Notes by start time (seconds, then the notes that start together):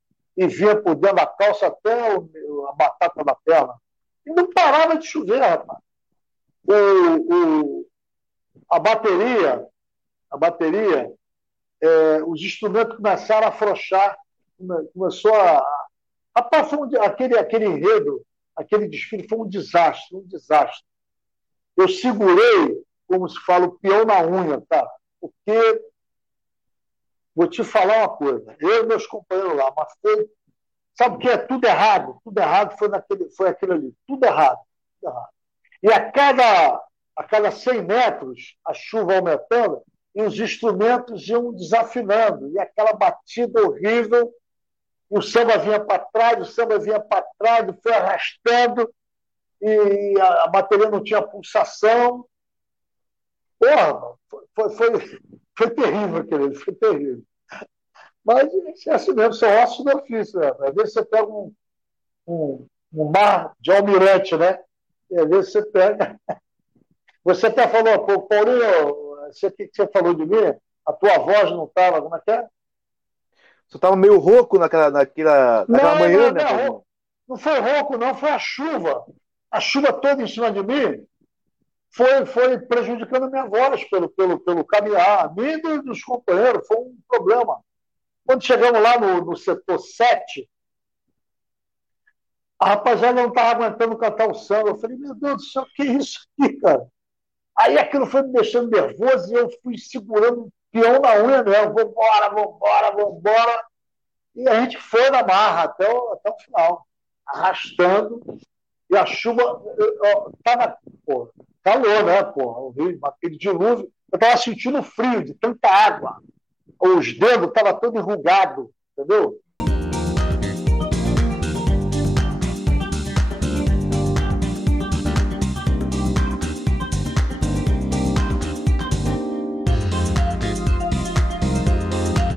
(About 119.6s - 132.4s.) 119.66 D#2 F3 A#3 D4 D#4 G4, kick, high bongo, cabasa, shaker
119.81 cabasa, shaker
119.91 F3 A#3 D#4 G4 A#4, open hi-hat, high bongo, low conga, shaker
120.06 high conga, cabasa, shaker
120.17 D#2 D#5, kick, clap, cabasa, shaker
120.31 kick, high bongo, cabasa, shaker
120.42 G2 D#4, open hi-hat, high conga, shaker
120.56 high bongo, cabasa, shaker
120.67 A#4, kick, cabasa, shaker
120.80 D#5, high conga, cabasa, shaker
120.91 A#1 A#3, open hi-hat, high bongo, low conga, shaker
121.04 A#1 D#3 F3 A#3 D4 G4, cabasa, shaker
121.16 A#3, kick, clap, high bongo, cabasa, shaker
121.30 G4, high conga, cabasa, shaker
121.42 D#2, open hi-hat, shaker
121.54 A#4, high bongo, low conga, cabasa, shaker
121.66 G1 G3 A#3 D4 F4 G4, kick, high bongo, cabasa, shaker
121.81 cabasa, shaker
121.91 G3 A#3 D4 F4 G4, open hi-hat, shaker
122.05 high bongo, high conga, cabasa, shaker
122.17 G1 G4, kick, clap, cabasa, shaker
122.31 high bongo, cabasa, shaker
122.42 A#1 G3, clap, open hi-hat, high conga, shaker
122.55 cabasa, shaker
122.67 G1 D4, kick, high bongo, cabasa, shaker
122.80 G4, high conga, cabasa, shaker
122.92 D2, open hi-hat, high bongo, shaker
123.05 G3, low conga, cabasa, shaker
123.17 kick, clap, cabasa, shaker
123.30 G3, high bongo, high conga, cabasa, shaker
123.41 D2 G3 A#3 D4 F4 C5, open hi-hat, low conga, shaker
123.55 D4, high bongo, cabasa, shaker
123.67 G1 G3 A#3 D4 F4 G4, kick, cabasa, shaker
123.80 cabasa, shaker
123.90 G3 A#3 D4 F4 G4, open hi-hat, high bongo, low conga, shaker
124.06 high conga, cabasa, shaker
124.17 G1 G4, kick, clap, high bongo, cabasa, shaker
124.30 kick, cabasa, shaker
124.41 A#1 G3, open hi-hat, high conga, shaker
124.55 high bongo, cabasa, shaker
124.67 D4, kick, cabasa, shaker
124.80 G4, high bongo, high conga, cabasa, shaker
124.92 D2, open hi-hat, low conga, shaker
125.05 D2 G3 A#3 D4 F4 G4, cabasa, shaker
125.16 kick, clap, high bongo, cabasa, shaker
125.30 G3, high conga, cabasa, shaker
125.41 C2, open hi-hat, high bongo, shaker
125.56 G4, low conga, cabasa, shaker
125.66 C2 A#3 C4 D4 D#4 G4, kick, cabasa, shaker
125.81 high bongo, cabasa, shaker
125.91 A#3 C4 D4 D#4 G4, open hi-hat, shaker
126.05 high bongo, high conga, cabasa, shaker
126.17 C2 C5, kick, clap, cabasa, shaker
126.31 cabasa, shaker
126.42 D#2 C4, clap, open hi-hat, high bongo, high conga, shaker
126.56 cabasa, shaker
126.66 C2 G4, kick, high bongo, cabasa, shaker
126.80 C5, high conga, cabasa, shaker
126.92 G1, open hi-hat, shaker
127.05 C4, high bongo, low conga, cabasa, shaker
127.17 kick, clap, cabasa, shaker
127.30 C4, high bongo, high conga, cabasa, shaker
127.41 G1 A#3 C4 D4 D#4 C5, open hi-hat, low conga, shaker
127.55 G4, cabasa, shaker
127.66 C2 A#3 C4 D4 D#4 G4, kick, high bongo, cabasa, shaker
127.81 cabasa, shaker
127.91 A#3 C4 D4 D#4 G4, open hi-hat, high bongo, low conga, shaker
128.05 high conga, cabasa, shaker
128.17 C2 C5, kick, clap, cabasa, shaker
128.30 kick, high bongo, cabasa, shaker
128.42 D#2 C4, clap, open hi-hat, high conga, shaker
128.55 high bongo, cabasa, shaker
128.66 G4, kick, cabasa, shaker
128.80 C5, clap, high conga, cabasa, shaker
128.91 G1, open hi-hat, high bongo, low conga, shaker
129.05 G1 A#3 C4 D4 D#4 G4, cabasa, shaker
129.66 F2 F3 G#3 C4 D#4 F4 G4 D#5, kick, crash, sub drop, shaker
129.80 shaker
129.91 F3 G#3 C4 D#4 G4 C5, open hi-hat
130.05 shaker
130.17 F2 F5, kick, clap, shaker
130.30 shaker
130.42 G#2 F4, clap, open hi-hat
130.55 shaker
130.67 F2 C5, kick, shaker
130.80 F5, shaker
130.92 C2, open hi-hat
131.05 F4, shaker
131.17 kick, clap, shaker
131.30 F4, shaker
131.41 C2 F3 G#3 C4 D#4 A#4, open hi-hat
131.55 C5, shaker
131.66 F2 F3 G#3 C4 D#4 F4 G4, kick, shaker
131.80 shaker
131.91 F3 G#3 C4 D#4 G4 C5, open hi-hat
132.05 shaker
132.16 F2 F5, kick, clap, shaker
132.30 kick, shaker